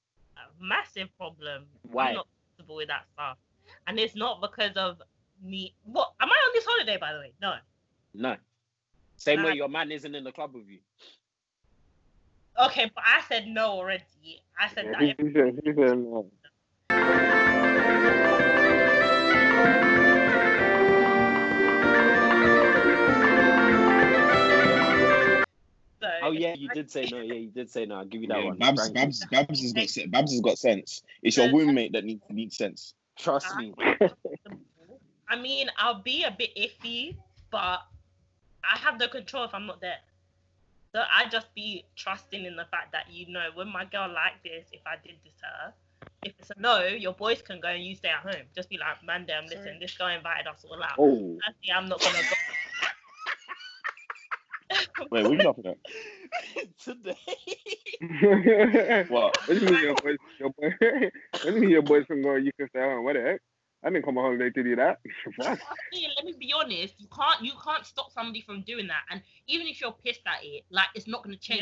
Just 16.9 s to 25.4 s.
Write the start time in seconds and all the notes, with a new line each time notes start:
Already playing: F3 A3 C4 F4 A4
16.98 A#4 C5
17.02 A#4, bodhran
17.07 F3 A3 C4 F4
17.13 C5 D5, bodhran
17.17 C5
17.23 F3 A3 C4 F4
17.29 A4 D5, bodhran
17.46 D5, bodhran
17.54 A3 C4 F4
17.63 C5, bodhran
17.75 A#4 D5, bodhran
17.85 A3 C4 F4
17.90 C5
17.95 A#4
18.05 E3 C5 D5, bodhran
18.09 G3 C4 E4
18.24 D5, bodhran
18.31 C3 E3 G3 C4 E4
18.38 C5, bodhran
18.47 C3 E3 G3 C4 E4
18.57 D5, bodhran
18.65 C5 E5
18.70 C5, bodhran
18.78 C4 E4
18.82 G3
18.86 D5, bodhran
19.01 E5, bodhran
19.10 G3 C4 E4
19.30 F3 C4 A4 F#5, bodhran
19.34 A3 F4 A4
19.50 A#4, bodhran
19.57 F3 A3 C4 F4
19.65 C5, bodhran
19.73 F3 A3 C4 F4
19.82 A4, bodhran
19.94 D5, bodhran
20.04 A3 C4 F4
20.13 C5, bodhran
20.27 A#4, bodhran
20.34 A3 C4 F4
20.41 A4 C5
20.55 G3 C5, bodhran
20.59 A#3 D4 G4
20.75 bodhran
20.81 G3 A#3 D4 G4
20.88 bodhran
20.98 G3 A#3 D4 G4
21.06 bodhran
21.19 bodhran
21.28 A#3 D4 G4
21.36 bodhran
21.51 bodhran
21.60 A#3 D4 G4
21.68 bodhran
21.82 A#3 D4 F4 A#4, bodhran
21.95 C5 D5
22.00 C5, bodhran
22.07 A#3 D4 F4 A#4 C5
22.14 D5, bodhran
22.21 A#3 D4 F4 A#4
22.31 A#4, bodhran
22.42 D5 E5, bodhran
22.53 D4 F4 A#4 E5
22.60 C5 D5, bodhran
22.72 A#4 D5
22.76 A#4, bodhran
22.83 D4 F4 A#4
22.89 A#4 C5
23.06 A3 C4 F4 A4, bodhran
23.22 C5 D5, bodhran
23.27 A4 C5
23.31 A2 A3 C4 F4
23.36 C5 D5, bodhran
23.45 A2 A3 C4 F4 A4
23.56 A#4, bodhran
23.68 A4 C5, bodhran
23.77 C4 F4 A4
23.86 G4, bodhran
23.90 G4
23.99 C5 D5, bodhran
24.07 C4 F4 A4
24.14 D5 E5
24.19 D5
24.29 E3 G3 C4 E5 F#5
24.34 G4, bodhran
24.50 G4 D5
24.54 C3 E3 G3 C4
24.60 E5 F#5
24.64 E5, bodhran
24.70 C3 E3 G3 C4 G4
24.76 E5 F#5
24.82 bodhran
24.90 D5 F#5
24.96 D5, bodhran
25.02 G3 C4 G4
25.10 C5, bodhran
25.21 D5
25.25 C5, bodhran
25.33 G3 C4 G4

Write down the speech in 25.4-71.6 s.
So Oh yeah, you did say no. Yeah, you did say no. I'll give you that Yeah, one. Babs, Frankie. Babs, Babs has got se- Babs has got sense. It's your uh, roommate that needs needs sense. Trust me. I mean, I'll be a bit iffy, but I have the control if I'm not there. So I just be trusting in the fact that you know when my girl like this, if I did this to her, if it's a no, your boys can go and you stay at home. Just be like, man, damn, listen, Sorry. this girl invited us all out. Oh, Personally, I'm not gonna go. Wait, what are you laughing at? Today. What? what do you mean your boys? Your boy, what do you mean your boys can go? You can stay home. What the heck? I didn't come on holiday to do that. Let me be honest. You can't you can't stop somebody from doing that. And even if you're pissed at it, like it's not gonna change.